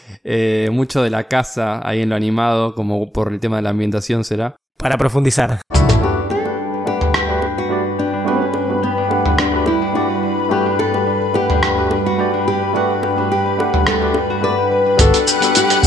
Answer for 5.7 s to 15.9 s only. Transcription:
Already playing: nylon-string guitar F#4, harp F#4 A4
5.72 fretless electric bass C#2, tine electric piano A3 D4 E4 F#4 E5, harp C#4, mid tom, high tom, cabasa
5.89 fretless electric bass A1, harp A4, closed hi-hat, mid tom, high bongo, cabasa
6.00 analog synth pad G2 B4, tine electric piano A3 D4 F#4 G4, harp D4, nylon-string guitar G4
6.04 tine electric piano B4
6.30 harp G4, nylon-string guitar A4, high bongo
6.43 tine electric piano A3 D4 F#4 G4 B4, harp D4, high bongo
6.73 harp B4
6.84 tine electric piano A3 D4 G4 B4 F#5, harp D4, nylon-string guitar G4, high bongo
7.01 mid tom
7.14 harp G4, cross-stick
7.27 tine electric piano A3 D4 F#4 G4 B4, harp D4
7.42 high bongo
7.57 nylon-string guitar F#4, harp B4
7.69 tine electric piano A3 D4 F#4 G4 D5, harp D4
7.98 nylon-string guitar D4, harp G4
8.13 harp D4
8.24 tine electric piano A3 D4 F#4 G4 B4, nylon-string guitar C#4
8.41 harp B4
8.54 harp D4, high bongo
8.68 tine electric piano A3 D4 F#4 G4 B4
8.73 nylon-string guitar B3
8.83 nylon-string guitar B3, harp G4
8.98 harp D4
9.08 tine electric piano A3 D4 G4 B4 F#5, high bongo
9.26 harp B4, mid tom
9.38 harp D4, nylon-string guitar D4, cross-stick
9.52 tine electric piano A3 D4 F#4 G4 B4
9.66 nylon-string guitar E4, harp G4, high bongo
9.82 harp D4
9.93 tine electric piano A3 D4 F#4 G4 D5, nylon-string guitar F#4
10.10 harp B4
10.23 harp D4
10.49 tine electric piano A3 D4 F#4 G4 B4, harp G4, nylon-string guitar G4
10.66 harp D4
10.79 nylon-string guitar A4, high bongo
10.92 tine electric piano A3 D4 F#4 G4 B4, harp B4, high bongo
11.07 harp D4
11.33 tine electric piano A3 D4 G4 B4 F#5, harp G4, nylon-string guitar G4, high bongo
11.50 harp D4, mid tom
11.63 cross-stick
11.76 tine electric piano A3 D4 F#4 G4 B4, harp B4
11.91 harp D4, high bongo
12.06 nylon-string guitar F#4
12.17 tine electric piano A3 D4 F#4 G4 D5, harp G4
12.34 harp D4
12.48 nylon-string guitar G4
12.62 harp B4
12.73 tine electric piano A3 D4 F#4 G4 B4, harp D4, nylon-string guitar F#4
13.03 harp G4, high bongo
13.16 tine electric piano A3 D4 F#4 G4 B4, harp D4
13.32 nylon-string guitar G4
13.46 harp B4
13.57 tine electric piano A3 D4 G4 B4 F#5, harp D4, high bongo
13.74 mid tom
13.87 harp G4, nylon-string guitar A4, cross-stick
14.00 tine electric piano A3 D4 F#4 G4 B4, harp D4
14.14 harp D4, high bongo
14.30 harp F#4
14.41 tine electric piano A3 D4 F#4 G4 D5, harp B4, nylon-string guitar B4
14.58 harp G4
14.71 harp B4
14.86 harp D4
14.97 fretless electric bass G1, tine electric piano G3 B3 D4 F#4 A4, analog synth pad G3 B4 F#5, harp D4, nylon-string guitar A4, kick, closed hi-hat, cabasa
15.14 closed hi-hat, cabasa
15.27 harp G4, cabasa
15.40 tine electric piano G3 B3 D4 F#4 A4, harp D4, closed hi-hat, cabasa
15.55 nylon-string guitar G4, closed hi-hat, cabasa
15.70 harp B4, closed hi-hat, cabasa
15.81 tine electric piano G3 B3 D4, kick

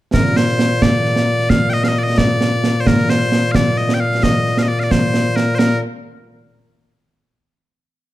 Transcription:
0.14 bagpipes A#2 A#4, concert bass drum, snare
0.25 snare
0.36 bagpipes C5, snare
0.48 snare
0.59 snare
0.82 bagpipes D5, concert bass drum, snare
1.05 snare
1.16 snare
1.39 snare
1.50 bagpipes F5, concert bass drum, snare
1.70 bagpipes D#5 G5, snare
1.84 bagpipes F5, snare
1.88 bagpipes D#5
1.99 bagpipes D5
2.04 bagpipes D#5, snare
2.18 bagpipes D5, concert bass drum, snare
2.41 snare
2.64 snare
2.80 bagpipes C5
2.87 bagpipes A#4, concert bass drum, snare
2.98 snare
3.09 bagpipes C5, snare
3.21 snare
3.32 snare
3.52 bagpipes D5 F5, concert bass drum, snare
3.77 bagpipes D#5, snare
3.89 snare
3.94 bagpipes G5
4.00 bagpipes F5
4.12 snare
4.23 bagpipes D#5, concert bass drum, snare
4.46 snare
4.57 bagpipes F5, snare
4.62 bagpipes D#5
4.68 bagpipes D5
4.80 bagpipes D5 F5, snare
4.91 bagpipes C5, concert bass drum, snare
5.14 snare
5.36 bagpipes A#4, snare
5.55 bagpipes A#4 C5
5.59 snare

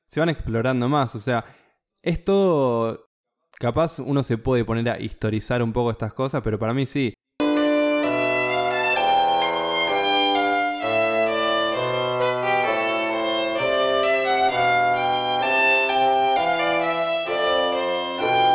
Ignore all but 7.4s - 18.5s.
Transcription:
Already playing: lute D3 B3 D4 F4, bassoon D3, violin B4
7.56 violin D5
8.03 bassoon B2, lute B2, violin E5
8.49 violin F5
8.73 violin A5
8.93 lute C4 G4, violin G5
8.97 bassoon E2, lute E2
9.42 violin C6
9.85 lute B3 D4 G4
9.90 bassoon G2, lute G2, violin G5
10.35 violin F5
10.82 lute A2, bassoon A2, violin E5
11.29 violin D5
11.74 lute B2, bassoon B2, violin C5
12.20 violin B4
12.43 violin G4
12.63 lute A3 C4 F#4, violin A4
12.67 lute A2, bassoon A2
13.12 violin C5
13.58 lute C3, bassoon C3, violin D5
14.03 violin E5
14.26 violin F#5
14.47 lute D4 G4, violin F5
14.51 bassoon B2, lute B2
14.96 violin G5
15.39 lute C4 E4 G4, violin A5
15.43 bassoon C3, lute C3
15.89 violin G5
16.36 lute E3, bassoon E3, violin F5
16.59 violin D5
16.82 violin E5
17.25 lute C4 F4 A4, violin D5
17.30 lute F2, bassoon F2
17.74 violin C5
18.18 lute D4 F4 A4, violin G5
18.22 lute B2, bassoon B2

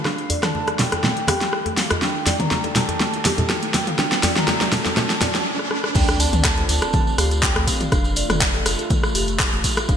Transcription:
Already playing: analog synth pad F5, riser
0.05 analog synth pad D#3 A4, kalimba D4, flute F5, cross-stick, snare, high conga
0.18 closed hi-hat
0.30 kalimba D5, open hi-hat, djembe bass
0.43 flute A5, cross-stick, snare, closed hi-hat, mid tom
0.54 kalimba A3, djembe tone
0.67 kalimba A4, cross-stick, closed hi-hat, djembe slap
0.79 flute G5, snare, open hi-hat, djembe slap, high conga, low conga
0.92 kalimba A4, cross-stick, closed hi-hat, djembe tone
1.03 kalimba A3, snare, high conga, low conga
1.17 closed hi-hat
1.27 kalimba G4, cross-stick, open hi-hat, djembe slap, djembe tone, high conga
1.41 snare, closed hi-hat
1.53 kalimba A4, cross-stick
1.66 kalimba A3, closed hi-hat, djembe tone
1.77 flute F5, snare, open hi-hat
1.90 kalimba F4, flute D#5, cross-stick, closed hi-hat, djembe bass
2.01 analog synth pad D#3 G5, kalimba D4, flute G5, snare, high conga
2.26 kalimba D5, snare, open hi-hat, djembe bass
2.40 flute A#5, closed hi-hat, mid tom, high conga
2.51 kalimba A3, snare, djembe tone
2.64 kalimba A4, closed hi-hat, djembe slap
2.75 flute A5, snare, open hi-hat, djembe slap, high conga, low conga
2.89 kalimba A4, closed hi-hat, djembe tone
3.00 kalimba A3, snare, djembe tone
3.14 closed hi-hat
3.25 kalimba G4, snare, open hi-hat, djembe slap, high conga, djembe tone
3.38 closed hi-hat, low conga, djembe bass
3.49 kalimba A4, snare
3.63 kalimba A3, closed hi-hat
3.74 flute G5, snare, open hi-hat, djembe tone, high conga
3.87 kalimba F4, flute F5, closed hi-hat, mid tom
3.98 analog synth pad A3, kalimba D4, flute G5, snare, high conga
4.12 snare, closed hi-hat
4.23 kalimba D5, snare, open hi-hat, djembe bass
4.36 flute A#5, snare, closed hi-hat, mid tom
4.48 kalimba A3, snare, djembe tone
4.61 kalimba A4, snare, closed hi-hat, djembe slap
4.72 flute A5, snare, open hi-hat, djembe slap, high conga, low conga
4.85 kalimba A4, snare, closed hi-hat, djembe tone
4.97 kalimba A3, snare, high conga, low conga
5.10 snare, closed hi-hat
5.21 kalimba D5, snare, open hi-hat, djembe slap, djembe tone, high conga, low conga
5.35 snare, closed hi-hat
5.59 cross-stick
5.71 cross-stick
5.84 cross-stick
5.95 analog synth bass D2, analog synth pad C4 F4 D5, kalimba D4, flute G5, kick, closed hi-hat, tambourine, crash, sub drop
6.09 cross-stick, closed hi-hat, tambourine
6.20 kalimba D5, flute A5, open hi-hat, tambourine
6.33 analog synth bass D2, closed hi-hat, mid tom, tambourine
6.44 kalimba A3, kick, cross-stick, clap, closed hi-hat, tambourine
6.58 kalimba A4, closed hi-hat
6.69 analog synth bass D2, flute A5, open hi-hat, tambourine
6.82 kalimba A4, cross-stick, closed hi-hat, tambourine
6.93 kalimba A3, kick, closed hi-hat, mid tom, tambourine
7.07 tambourine
7.18 analog synth bass D2, kalimba G4, flute F5, cross-stick, open hi-hat, tambourine
7.31 closed hi-hat, tambourine
7.43 flute G5, kick, clap, closed hi-hat, tambourine
7.56 analog synth bass D2, kalimba A3, cross-stick, closed hi-hat
7.67 flute F5, kick, open hi-hat, tambourine
7.80 kalimba F4, closed hi-hat, mid tom, tambourine
7.92 analog synth bass F1, analog synth pad A3 F4, kalimba D4, kick, cross-stick, closed hi-hat, tambourine
8.04 closed hi-hat, tambourine
8.16 kalimba D5, open hi-hat, tambourine
8.30 analog synth bass F1, cross-stick, closed hi-hat, mid tom, tambourine
8.41 kalimba A3, kick, clap, closed hi-hat, tambourine
8.54 kalimba A4, closed hi-hat
8.66 analog synth bass F1, cross-stick, open hi-hat, tambourine
8.79 kalimba A4, closed hi-hat, tambourine
8.90 kalimba A3, kick, closed hi-hat, mid tom, tambourine
9.03 cross-stick, tambourine
9.15 analog synth bass F1, kalimba G4, open hi-hat, tambourine
9.28 closed hi-hat, tambourine
9.40 kick, cross-stick, clap, closed hi-hat, tambourine
9.53 analog synth bass F1, kalimba A3, closed hi-hat
9.64 kick, open hi-hat, tambourine
9.77 kalimba F4, cross-stick, closed hi-hat, tambourine
9.89 analog synth bass D#1, analog synth pad D#3 G3, kalimba D4, flute F5, kick, closed hi-hat, tambourine

